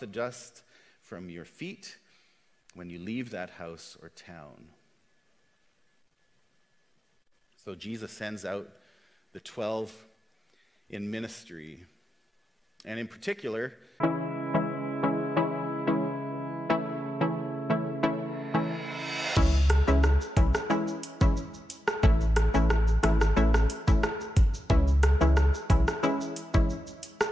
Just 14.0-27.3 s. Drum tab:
CC |----------------|----------------|x---------------|----------------|
HH |----------------|----------------|--x---x---x---x-|--x---x---x---x-|
SH |----------------|----------------|xxxxxxxxxxxxxxxx|xxxxxxxxxxxxxxxx|
SD |----------------|----------------|--r-r--r-------r|--r-r-rr-r--r---|
BD |----------------|----------------|o-----o----o----|o----------o--o-|

CC |----------------|
HH |--x---x---x---x-|
SH |xxxxxxxxxxxxxxxx|
SD |--r-r--r-------r|
BD |o-----o----o----|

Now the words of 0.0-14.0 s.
dust from your feet when you leave that house or town. So Jesus sends out the 12 in ministry. And in particular,